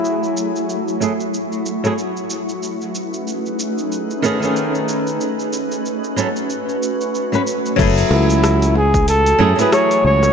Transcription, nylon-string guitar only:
X:1
M:4/4
L:1/16
Q:"Swing 16ths" 1/4=93
K:F#dor
V:1 name="Nylon-string guitar"
[F,A,EG]6 [F,A,EG] z4 [F,A,EG] z4 | z8 z2 [D,A,B,CG] [D,A,B,CG]4- [D,A,B,CG] | z6 [F,B,CA] z6 [F,B,CB] z2 | [F,A,EG]6 z4 [F,A,EG] [F,A,EG]4- [F,A,EG] |]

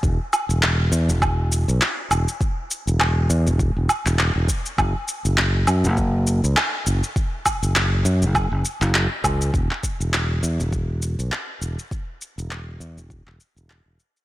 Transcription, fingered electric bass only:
X:1
M:4/4
L:1/16
Q:"Swing 16ths" 1/4=101
K:F#dor
V:1 name="Fingered electric bass" clef=bass
E,,, z2 E,,,3 E,, E,,,4 B,,, z2 E,,, z | z3 E,,,3 E,, E,,,2 E,,, z E,,,2 E,,, z2 | F,,, z2 F,,,3 F,, F,,,4 C,, z2 F,,, z | z3 F,,,3 F,, F,,,2 F,,, z F,,,2 z C,,2 |
E,,, z2 E,,,3 E,, E,,,4 B,,, z2 E,,, z | z3 E,,,3 E,, E,,,2 E,,, z E,,,2 E,,, z2 |]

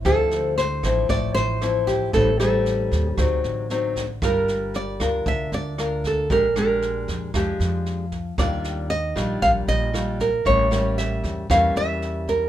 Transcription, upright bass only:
X:1
M:4/4
L:1/8
Q:1/4=115
K:Dm
V:1 name="Upright bass" clef=bass
D,,3 A,,, A,,, A,,,3 | A,,,3 _E,, D,, A,,,3 | G,,,3 D,, D,, D,,3 | B,,,3 F,, F,, F,,3 |
_E,,3 B,,, B,,, B,,,3 | A,,,3 E,, E,, E,,3 |]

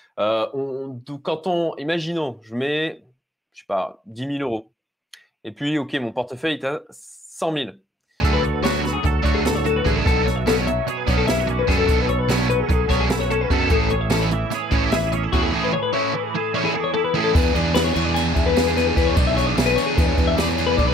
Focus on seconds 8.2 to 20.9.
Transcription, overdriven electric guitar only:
X:1
M:9/8
L:1/8
Q:3/8=99
K:Emix
V:1 name="Overdriven electric guitar"
[D,F,A,D] z [D,F,A,D] z2 [D,F,A,D] z2 [D,F,A,D] | [B,,F,B,D] z [B,,F,B,D] z2 [B,,F,B,D] z2 [B,,F,B,D] | [B,,F,B,D] z [B,,F,B,D] z2 [B,,F,B,D] z2 [B,,F,B,D] | [E,A,CE] z [E,A,CE] z2 [E,A,CE] z2 [E,A,CE] |
[E,A,CE] z [E,A,CE] z2 [E,A,CE] z2 [E,A,CE] | [E,B,DG] [B,DG] [E,B,DG] [B,DG]3 [E,B,DG] [B,DG] [E,B,DG] | [E,B,DG] [B,DG] [E,B,DG] [B,DG]3 [E,B,DG] [B,DG] [E,B,DG] |]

